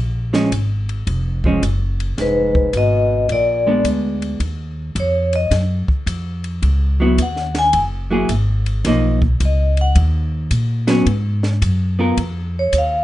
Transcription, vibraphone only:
2.21 B4
2.77 D#5
3.32 D5
5.00 C#5
5.36 D#5
7.22 F#5
7.59 G#5
9.45 D#5
9.81 F#5
12.59 C#5
12.78 F5

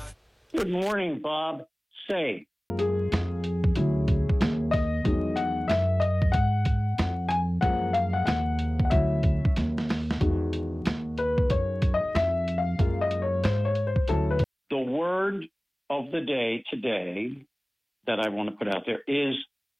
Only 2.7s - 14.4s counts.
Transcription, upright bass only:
Already playing: F#2
3.12 F2
3.77 D2
4.30 muted upright bass stroke
4.40 D#2
5.05 E2
5.69 F#2
6.34 G#2
6.98 F2
7.63 F#2
8.27 D#2
8.92 D2
9.45 muted upright bass stroke
9.57 D#2
10.21 E2
10.86 D#2
11.51 F#2
12.04 muted upright bass stroke
12.15 F2
12.79 F#2
13.44 G#2
13.96 muted upright bass stroke
14.09 D2

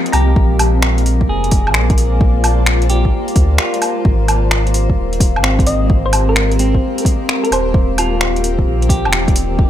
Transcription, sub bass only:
0.13 C2
0.36 A#1
1.29 F1
1.68 A#1
3.36 D2
4.05 G#1
4.98 D#1
5.36 G#1
7.51 D#1
7.74 D#1
8.66 A#1
9.05 D#1

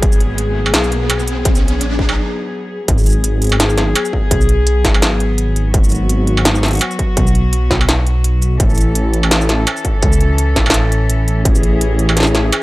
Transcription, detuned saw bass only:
0.02 G#1
0.74 B1
1.81 A1
2.88 G#1
4.31 B1
4.85 G#1
5.74 G#1
7.17 B1
7.71 B1
8.60 A1
10.03 C#2
10.56 A1
11.45 A1

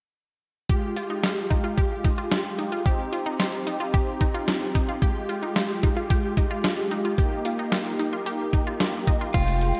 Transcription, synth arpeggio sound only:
0.69 G4
0.96 F4
1.10 D#4
1.23 F4
1.50 D#4
1.64 F4
1.77 G4
2.05 D#4
2.18 F4
2.31 F4
2.59 D#4
2.72 F4
2.86 G4
3.13 F4
3.26 D#4
3.40 F4
3.67 D#4
3.80 F4
3.94 G4
4.21 D#4
4.34 F4
4.48 F4
4.75 D#4
4.89 F4
5.02 G4
5.29 F4
5.43 D#4
5.56 F4
5.83 D#4
5.97 F4
6.10 G4
6.37 D#4
6.51 F4
6.64 F4
6.91 D#4
7.05 F4
7.18 G4
7.45 F4
7.59 D#4
7.72 F4
7.99 D#4
8.13 F4
8.26 G4
8.53 D#4
8.67 F4
8.80 F4
9.07 D#4
9.21 F4

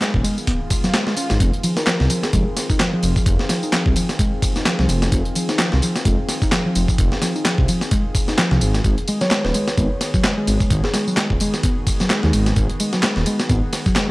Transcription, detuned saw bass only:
0.14 D#1
1.31 G#1
1.40 F1
2.00 C2
2.33 F1
3.03 F1
3.26 F1
3.86 C2
4.79 C2
4.89 F1
5.12 F1
5.73 C2
6.05 F1
6.76 F1
6.99 F1
7.58 C2
8.51 C2
8.62 G#1
8.85 G#1
9.45 D#1
9.78 G#1
10.47 G#1
10.71 G#1
11.30 D#1
12.24 D#2
12.34 G#1
12.57 G#1
13.16 D#1
13.49 G#1

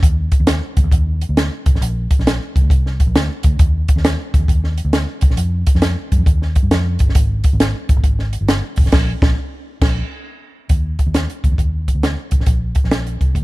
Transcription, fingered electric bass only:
0.03 D#2
0.40 D#2
0.77 D2
0.84 D#2
0.92 D#2
1.29 D2
1.66 C2
1.74 A1
1.81 A#1
2.19 A#1
2.56 C2
2.62 D2
2.70 C2
3.07 A#1
3.15 D2
3.44 D2
3.60 D#2
3.96 D#2
4.34 D2
4.40 D#2
4.48 D#2
4.85 D2
5.22 C2
5.29 A#1
5.37 F2
5.75 F2
6.12 G2
6.18 F2
6.27 D#2
6.63 G2
6.71 F2
7.00 G1
7.15 G#1
7.53 G#1
7.89 G1
7.96 G#1
8.04 G#1
8.41 G1
8.77 F1
8.85 A1
8.92 A#1
9.22 A#1
9.82 A#1
10.70 D#2
11.07 D#2
11.44 D2
11.52 D#2
11.58 D#2
11.95 D2
12.32 C2
12.39 A1
12.47 A#1
12.84 A#1
13.21 C2
13.35 D2

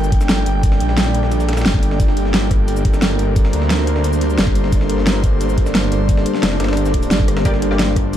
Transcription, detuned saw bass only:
Already playing: G1
0.12 G1
0.46 G1
0.80 A#1
1.66 G1
2.00 G1
2.85 G1
3.19 G1
3.53 D2
4.38 G1
4.72 G1
5.58 G1
5.92 G1
6.43 F1
6.60 G1
7.11 G1
7.45 G1

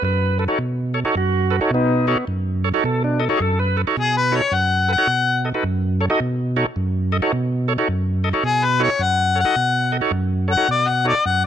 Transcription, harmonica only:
4.00 G#4
4.17 B4
4.36 C#5
4.54 F#5
4.92 F#5
8.46 G#4
8.65 B4
8.83 C#5
9.02 F#5
9.40 F#5
10.52 F#5
10.71 D5
10.89 F#5
11.08 D5
11.26 F#5

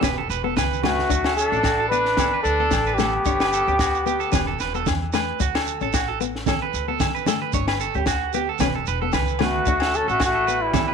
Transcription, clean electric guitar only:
0.04 B4
0.18 A4
0.30 B4
0.44 A4
0.57 B4
0.83 B4
1.10 F#4
1.26 A4
1.53 A4
1.65 F#4
1.80 A4
1.92 B4
2.19 A4
2.34 B4
2.60 A4
2.87 B4
3.00 A4
3.26 C#5
3.41 B4
3.54 A4
3.68 G4
3.80 F#4
4.07 G4
4.20 A4
4.32 B4
4.47 A4
4.61 B4
4.75 A4
5.14 B4
5.41 F#4
5.55 A4
5.83 A4
5.95 F#4
6.08 A4
6.21 muted clean electric guitar stroke
6.48 A4
6.62 B4
6.88 A4
7.15 B4
7.28 A4
7.42 B4
7.54 C#5
7.68 B4
7.81 A4
7.95 G4
8.07 F#4
8.35 G4
8.49 A4
8.61 B4
8.75 A4
8.88 B4
9.02 A4
9.14 B4
9.41 B4
9.67 F#4
9.82 A4
10.08 A4
10.21 F#4
10.35 A4
10.47 B4
10.74 A4
10.88 B4

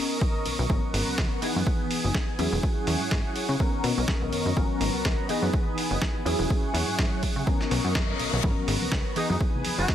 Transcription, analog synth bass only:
0.46 B1
0.59 B1
0.70 G#1
0.94 G#1
1.08 C#2
1.18 C#2
1.56 F#2
2.04 F#1
2.39 E2
2.52 E1
2.87 E2
3.01 G#2
3.12 G#2
3.49 C#3
3.84 B2
3.98 B1
4.22 B1
4.32 F#2
4.46 F#2
4.57 G#1
4.81 G#1
4.94 C#2
5.05 C#2
5.42 F#2
5.91 F#1
6.25 E2
6.39 E1
6.74 E2
6.88 G#2
6.98 G#2
7.36 C#3
7.71 B1
7.85 F#2
8.19 B1
8.33 B1
8.44 G#1
8.68 G#1
8.81 C#2
8.92 C#2
9.30 F#2
9.78 F#1

